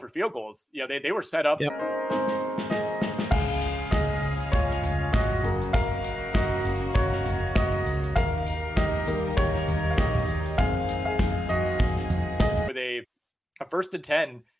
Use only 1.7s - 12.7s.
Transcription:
1.70 2.09 G#3 soft
1.70 2.09 A#3 soft
1.70 2.10 C4 soft
1.70 3.34 C#4 medium
1.70 1.81 D#4 medium
1.70 2.72 G#4 medium
1.70 1.82 A#4 medium
1.70 1.79 C5 medium
1.70 2.70 D#5 medium
1.79 2.09 D#4 medium
1.79 2.08 C5 medium
2.10 2.38 G#3 soft
2.10 2.38 A#3 soft
2.10 2.38 C4 soft
2.10 2.98 D#4 medium
2.10 2.97 C5 medium
2.10 snare soft
2.27 snare soft
2.58 snare medium
2.70 3.28 G#4 medium
2.70 3.33 D#5 medium
2.70 snare medium
3.02 snare medium
3.19 snare medium
3.31 3.82 C#2 medium
3.31 5.41 C#3 medium
3.31 3.73 C#3 medium
3.31 3.74 F3 soft
3.31 3.74 G#3 medium
3.31 5.42 C#4 medium
3.31 5.41 G#4 medium
3.31 3.89 G#4 medium
3.31 3.88 F5 loud
3.31 5.41 F5 medium
3.31 kick loud
3.31 crash medium
3.62 closed hi-hat medium
3.91 4.17 C#2 medium
3.91 4.49 G#4 medium
3.91 4.54 D#5 medium
3.91 kick loud
3.91 snare loud
3.91 closed hi-hat medium
4.22 4.47 C#2 medium
4.22 closed hi-hat medium
4.40 closed hi-hat soft
4.52 4.78 C#2 medium
4.52 5.10 F4 medium
4.52 5.15 C#5 medium
4.52 kick loud
4.52 closed hi-hat medium
4.70 snare soft
4.83 5.08 C#2 medium
4.83 closed hi-hat medium
4.83 floor tom medium
5.13 5.39 G#1 medium
5.13 5.71 F#4 medium
5.13 5.76 D#5 medium
5.13 kick loud
5.13 snare medium
5.13 closed hi-hat medium
5.31 floor tom medium
5.43 6.18 F#1 medium
5.43 6.30 C#3 medium
5.43 6.31 F#3 soft
5.43 8.14 A#3 medium
5.43 6.31 A#3 medium
5.43 8.14 C#4 medium
5.43 8.14 F#4 medium
5.43 closed hi-hat medium
5.62 closed hi-hat medium
5.73 6.31 A#4 medium
5.73 6.36 F5 loud
5.73 kick loud
5.73 closed hi-hat medium
6.04 closed hi-hat medium
6.34 6.60 F#1 medium
6.34 6.92 F#4 medium
6.34 6.91 D#5 medium
6.34 kick loud
6.34 snare loud
6.34 closed hi-hat medium
6.65 6.90 F#1 medium
6.65 closed hi-hat medium
6.94 7.20 F#1 medium
6.94 7.52 F#4 medium
6.94 7.57 C#5 medium
6.94 kick loud
6.94 closed hi-hat medium
7.12 snare soft
7.25 7.50 F#1 loud
7.25 closed hi-hat medium
7.25 floor tom medium
7.55 7.81 F#1 medium
7.55 8.13 F#4 medium
7.55 8.18 D#5 medium
7.55 kick loud
7.55 snare loud
7.55 closed hi-hat medium
7.86 8.11 C#2 medium
7.86 closed hi-hat medium
8.03 closed hi-hat soft
8.16 8.66 D#2 loud
8.16 10.56 D#3 medium
8.16 12.68 D#4 medium
8.16 10.56 G4 medium
8.16 10.56 A#4 medium
8.16 8.73 A#4 medium
8.16 8.78 F5 loud
8.16 kick loud
8.16 closed hi-hat medium
8.46 closed hi-hat medium
8.76 9.02 D#2 loud
8.76 9.34 G4 medium
8.76 9.39 D#5 medium
8.76 kick loud
8.76 snare loud
8.76 closed hi-hat medium
9.07 9.32 D#2 medium
9.07 10.54 D#3 soft
9.07 10.55 G3 soft
9.07 10.55 A#3 medium
9.07 closed hi-hat medium
9.37 9.62 D#2 loud
9.37 9.89 G4 medium
9.37 9.93 C#5 loud
9.37 kick loud
9.37 closed hi-hat medium
9.54 snare soft
9.68 9.93 D#2 medium
9.68 closed hi-hat medium
9.68 floor tom medium
9.91 9.97 F5 medium
9.98 10.23 A#1 medium
9.98 10.55 G4 medium
9.98 10.60 D#5 medium
9.98 kick loud
9.98 snare loud
9.98 closed hi-hat medium
10.15 floor tom medium
10.28 10.53 D#2 medium
10.28 closed hi-hat medium
10.46 closed hi-hat soft
10.58 11.08 F2 loud
10.58 11.45 D#3 medium
10.58 12.68 D#3 medium
10.58 11.46 G#3 medium
10.58 12.68 C4 medium
10.58 11.46 C4 medium
10.58 12.68 G#4 medium
10.58 11.03 G#4 medium
10.58 11.02 F5 loud
10.58 kick loud
10.58 closed hi-hat medium
10.89 closed hi-hat medium
11.05 11.47 G#4 medium
11.05 11.51 F5 medium
11.19 11.44 F2 loud
11.19 kick loud
11.19 snare loud
11.19 closed hi-hat medium
11.49 11.74 F2 medium
11.49 12.37 F#4 medium
11.49 12.36 D#5 medium
11.49 closed hi-hat medium
11.66 closed hi-hat soft
11.79 12.05 F2 medium
11.79 kick loud
11.79 closed hi-hat medium
11.97 snare soft
12.10 12.35 F2 medium
12.10 closed hi-hat medium
12.10 floor tom medium
12.40 12.65 C2 medium
12.40 12.68 G#4 medium
12.40 12.68 D#5 medium
12.40 kick loud
12.40 snare loud
12.40 closed hi-hat medium
12.57 floor tom medium

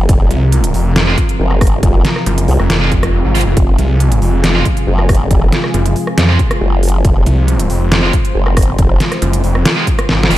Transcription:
0.00 10.38 C3 medium
0.00 10.38 F3 medium
0.00 10.38 G#3 medium
0.00 10.38 F4 medium
0.09 0.29 F1 loud
0.09 3.56 A#4 medium
0.09 kick loud
0.09 closed hi-hat medium
0.31 0.73 C2 loud
0.31 closed hi-hat medium
0.52 closed hi-hat medium
0.64 closed hi-hat medium
0.74 1.16 F1 loud
0.74 open hi-hat medium
0.96 snare loud
0.96 closed hi-hat medium
1.07 1.16 G#3 medium
1.07 1.16 C4 medium
1.07 1.16 F4 medium
1.18 kick medium
1.18 closed hi-hat medium
1.29 closed hi-hat soft
1.40 1.81 F#1 medium
1.51 cross-stick medium
1.61 kick loud
1.61 cross-stick medium
1.61 open hi-hat medium
1.67 closed hi-hat medium
1.83 2.03 F1 loud
1.83 kick loud
1.83 closed hi-hat medium
2.05 snare medium
2.05 closed hi-hat medium
2.16 cross-stick soft
2.26 2.47 F#1 medium
2.26 closed hi-hat medium
2.38 closed hi-hat medium
2.48 2.58 C2 loud
2.48 open hi-hat medium
2.60 3.23 F1 loud
2.60 cross-stick medium
2.70 snare loud
2.70 closed hi-hat medium
2.81 2.90 G#3 medium
2.81 2.90 C4 medium
2.81 2.90 F4 medium
2.92 kick medium
2.92 closed hi-hat medium
3.03 cross-stick medium
3.03 closed hi-hat soft
3.25 3.45 G#1 medium
3.35 3.41 G#3 medium
3.35 3.41 C4 medium
3.35 3.41 F4 loud
3.35 open hi-hat medium
3.41 closed hi-hat medium
3.47 3.55 F1 loud
3.57 3.77 F1 loud
3.57 7.03 G#4 medium
3.57 kick loud
3.57 closed hi-hat medium
3.79 4.20 C2 loud
3.79 closed hi-hat medium
4.00 closed hi-hat medium
4.12 closed hi-hat medium
4.22 4.64 F1 loud
4.22 open hi-hat medium
4.44 snare loud
4.44 closed hi-hat medium
4.55 4.64 G#3 medium
4.55 4.64 C4 medium
4.55 4.64 F4 loud
4.65 kick medium
4.65 closed hi-hat medium
4.77 closed hi-hat soft
4.87 5.29 F#1 loud
4.99 cross-stick medium
5.09 kick loud
5.09 cross-stick medium
5.09 open hi-hat medium
5.15 closed hi-hat medium
5.31 5.51 F1 loud
5.31 kick loud
5.31 closed hi-hat medium
5.52 snare medium
5.52 closed hi-hat medium
5.64 cross-stick medium
5.74 5.94 F#1 loud
5.74 closed hi-hat medium
5.86 closed hi-hat medium
5.96 open hi-hat medium
6.07 cross-stick medium
6.18 6.38 F2 loud
6.18 snare loud
6.18 closed hi-hat medium
6.29 6.37 G#3 medium
6.29 6.37 C4 medium
6.29 6.37 F4 medium
6.39 kick medium
6.39 closed hi-hat medium
6.51 cross-stick medium
6.51 closed hi-hat soft
6.61 7.03 F#1 medium
6.83 open hi-hat medium
6.89 closed hi-hat medium
7.05 7.25 F1 loud
7.05 10.38 C5 medium
7.05 kick loud
7.05 closed hi-hat medium
7.26 7.68 C2 loud
7.26 closed hi-hat medium
7.48 closed hi-hat medium
7.60 closed hi-hat medium
7.70 8.12 F1 medium
7.70 open hi-hat medium
7.92 snare loud
7.92 closed hi-hat medium
8.03 8.11 G#3 medium
8.03 8.11 C4 medium
8.03 8.11 F4 loud
8.13 kick medium
8.13 closed hi-hat medium
8.25 closed hi-hat soft
8.35 8.77 F#1 loud
8.46 cross-stick medium
8.57 kick loud
8.57 cross-stick medium
8.57 open hi-hat loud
8.63 closed hi-hat medium
8.79 8.99 F1 loud
8.79 kick loud
8.79 closed hi-hat medium
9.00 snare medium
9.00 closed hi-hat medium
9.12 cross-stick medium
9.12 closed hi-hat soft
9.22 9.42 F#1 loud
9.22 closed hi-hat medium
9.33 closed hi-hat medium
9.44 9.64 F1 loud
9.44 open hi-hat medium
9.55 cross-stick medium
9.65 snare loud
9.65 closed hi-hat medium
9.77 9.85 G#3 medium
9.77 9.85 C4 medium
9.77 9.85 F4 medium
9.87 kick medium
9.87 closed hi-hat medium
9.99 cross-stick medium
9.99 closed hi-hat soft
10.09 10.29 G#1 loud
10.09 snare medium
10.23 snare medium
10.30 10.38 F1 loud
10.30 10.36 G#3 medium
10.30 10.37 C4 medium
10.30 10.37 F4 loud
10.30 open hi-hat loud

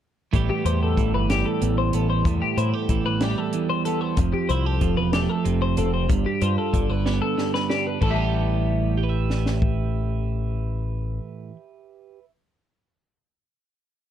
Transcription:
0.33 0.48 A1 medium
0.33 1.61 A2 medium
0.33 0.97 E3 medium
0.33 1.30 G3 soft
0.33 1.92 B3 medium
0.33 0.66 G4 medium
0.33 kick medium
0.33 closed hi-hat medium
0.50 0.66 G4 medium
0.65 0.95 E2 medium
0.65 2.22 G4 medium
0.65 0.82 C5 medium
0.65 closed hi-hat medium
0.83 1.14 A4 medium
0.97 1.12 A1 medium
0.97 2.90 E3 medium
0.97 kick medium
0.97 closed hi-hat medium
1.14 1.43 G1 medium
1.14 1.30 B4 medium
1.30 3.22 G3 medium
1.30 1.46 G4 medium
1.30 snare loud
1.30 closed hi-hat medium
1.46 1.78 A4 medium
1.61 1.91 A1 medium
1.61 2.25 E2 medium
1.61 closed hi-hat medium
1.78 1.95 C5 medium
1.93 2.23 A1 medium
1.93 3.85 B3 medium
1.93 2.09 A4 medium
1.93 closed hi-hat medium
2.10 2.26 C5 medium
2.25 2.40 E2 medium
2.25 3.54 A2 medium
2.25 kick loud
2.25 closed hi-hat medium
2.42 2.58 G4 medium
2.57 2.72 A2 medium
2.57 2.74 E4 medium
2.57 2.73 C5 medium
2.57 closed hi-hat medium
2.73 4.18 G4 soft
2.73 3.05 A4 medium
2.89 3.04 A1 medium
2.89 4.14 E3 medium
2.89 kick medium
2.89 closed hi-hat medium
3.04 3.34 A1 medium
3.04 3.22 B4 medium
3.21 4.18 G3 medium
3.21 3.38 G4 medium
3.21 snare loud
3.21 closed hi-hat medium
3.38 3.69 A4 medium
3.53 4.18 E2 medium
3.53 closed hi-hat medium
3.70 3.85 C5 medium
3.85 4.18 B3 soft
3.85 4.01 A4 medium
3.85 closed hi-hat medium
4.01 4.17 C5 medium
4.17 4.32 F1 medium
4.17 6.06 F2 medium
4.17 kick loud
4.17 closed hi-hat medium
4.33 4.49 G4 medium
4.49 4.79 C2 medium
4.49 4.66 E4 medium
4.49 4.65 C5 medium
4.49 closed hi-hat medium
4.65 6.10 G4 soft
4.65 4.97 A4 medium
4.81 4.96 F1 medium
4.81 6.06 F3 medium
4.81 kick medium
4.81 closed hi-hat soft
4.97 5.27 E1 medium
4.97 5.13 B4 medium
5.13 6.12 A3 medium
5.13 5.30 G4 medium
5.13 snare loud
5.13 closed hi-hat medium
5.30 5.61 A4 medium
5.45 5.75 F1 medium
5.45 6.05 C3 medium
5.45 closed hi-hat medium
5.62 5.78 C5 medium
5.77 6.07 F1 medium
5.77 6.06 C4 soft
5.77 5.93 A4 medium
5.77 closed hi-hat medium
5.94 6.10 C5 medium
6.09 6.24 G1 medium
6.09 7.36 G2 medium
6.09 kick loud
6.09 closed hi-hat medium
6.26 6.42 G4 medium
6.42 6.56 G2 medium
6.42 7.98 F4 medium
6.42 6.58 C5 medium
6.42 closed hi-hat medium
6.58 6.90 A4 medium
6.73 6.88 G1 medium
6.73 8.01 D3 medium
6.73 kick medium
6.73 closed hi-hat medium
6.90 7.19 G1 medium
6.90 7.05 B4 medium
7.05 7.98 B3 medium
7.05 7.21 G4 medium
7.05 snare medium
7.22 7.54 A4 medium
7.38 7.98 G2 medium
7.38 snare medium
7.54 7.70 B4 medium
7.54 snare medium
7.70 7.98 D4 medium
7.70 7.86 G4 medium
7.70 snare medium
7.87 8.02 B4 medium
8.01 11.19 A1 medium
8.01 11.51 A2 medium
8.01 8.14 A4 medium
8.01 kick medium
8.01 crash medium
8.06 11.56 E3 medium
8.11 8.97 G3 medium
8.11 11.27 E5 medium
8.15 9.03 B3 soft
8.15 11.31 A5 medium
8.21 8.98 G4 medium
8.98 12.18 G4 medium
9.04 12.25 B4 medium
9.09 12.30 E5 medium
9.30 snare medium
9.46 snare medium
9.62 kick medium

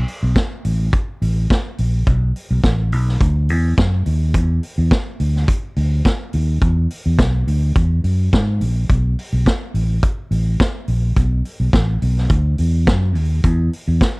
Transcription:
0.08 open hi-hat medium
0.23 0.34 B1 loud
0.36 kick loud
0.36 snare loud
0.36 closed hi-hat medium
0.65 0.89 A1 medium
0.65 open hi-hat medium
0.93 kick loud
0.93 closed hi-hat medium
1.22 1.46 A1 medium
1.22 open hi-hat medium
1.50 kick loud
1.50 snare medium
1.50 closed hi-hat medium
1.78 2.03 A#1 medium
1.78 open hi-hat medium
2.07 2.31 B1 medium
2.07 kick medium
2.07 closed hi-hat medium
2.36 open hi-hat medium
2.51 2.62 B1 loud
2.64 2.92 A1 medium
2.64 kick medium
2.64 snare medium
2.64 closed hi-hat medium
2.92 3.16 B1 medium
2.92 open hi-hat medium
3.08 snare soft
3.21 3.50 D2 medium
3.21 kick loud
3.21 closed hi-hat medium
3.49 3.74 E2 medium
3.49 open hi-hat medium
3.78 4.02 F#2 medium
3.78 kick loud
3.78 snare loud
3.78 closed hi-hat medium
4.06 4.35 D#2 medium
4.06 open hi-hat medium
4.34 4.59 E2 medium
4.34 kick medium
4.34 closed hi-hat medium
4.63 open hi-hat medium
4.78 4.89 E2 loud
4.91 kick loud
4.91 snare loud
4.91 closed hi-hat medium
5.20 5.44 D2 medium
5.20 open hi-hat medium
5.36 snare soft
5.48 kick loud
5.48 closed hi-hat medium
5.76 6.01 D2 medium
5.76 open hi-hat medium
6.05 kick medium
6.05 snare loud
6.05 closed hi-hat medium
6.33 6.58 D#2 medium
6.33 open hi-hat medium
6.61 6.86 E2 medium
6.61 kick loud
6.61 closed hi-hat medium
6.90 open hi-hat medium
7.06 7.17 E2 medium
7.19 7.43 B1 medium
7.19 kick loud
7.19 snare loud
7.19 closed hi-hat medium
7.47 7.71 D2 medium
7.47 open hi-hat medium
7.76 8.00 E2 medium
7.76 kick loud
7.76 closed hi-hat medium
8.04 8.28 F#2 medium
8.04 open hi-hat medium
8.33 8.62 G#2 medium
8.33 kick medium
8.33 snare loud
8.33 closed hi-hat medium
8.61 8.85 A#1 medium
8.61 open hi-hat medium
8.89 9.14 B1 medium
8.89 kick medium
8.89 closed hi-hat medium
9.19 open hi-hat medium
9.33 9.44 B1 loud
9.46 kick medium
9.46 snare loud
9.46 closed hi-hat soft
9.74 9.98 A1 medium
9.74 open hi-hat medium
10.03 kick loud
10.03 closed hi-hat medium
10.31 10.55 A1 medium
10.31 open hi-hat medium
10.60 kick loud
10.60 snare loud
10.60 closed hi-hat medium
10.88 11.12 A#1 medium
10.88 open hi-hat medium
11.16 11.41 B1 medium
11.16 kick loud
11.16 closed hi-hat medium
11.45 open hi-hat medium
11.60 11.71 B1 medium
11.73 11.97 A1 medium
11.73 kick loud
11.73 snare loud
11.73 closed hi-hat soft
12.02 12.26 B1 loud
12.02 open hi-hat medium
12.17 snare soft
12.30 12.54 D2 medium
12.30 kick loud
12.30 closed hi-hat medium
12.58 12.87 E2 medium
12.58 open hi-hat medium
12.87 13.16 F#2 medium
12.87 kick loud
12.87 snare loud
12.87 closed hi-hat medium
13.15 13.40 D#2 medium
13.15 open hi-hat medium
13.44 13.68 E2 medium
13.44 kick medium
13.44 closed hi-hat medium
13.73 open hi-hat medium
13.88 13.99 E2 loud
14.01 kick medium
14.01 snare medium
14.01 closed hi-hat medium

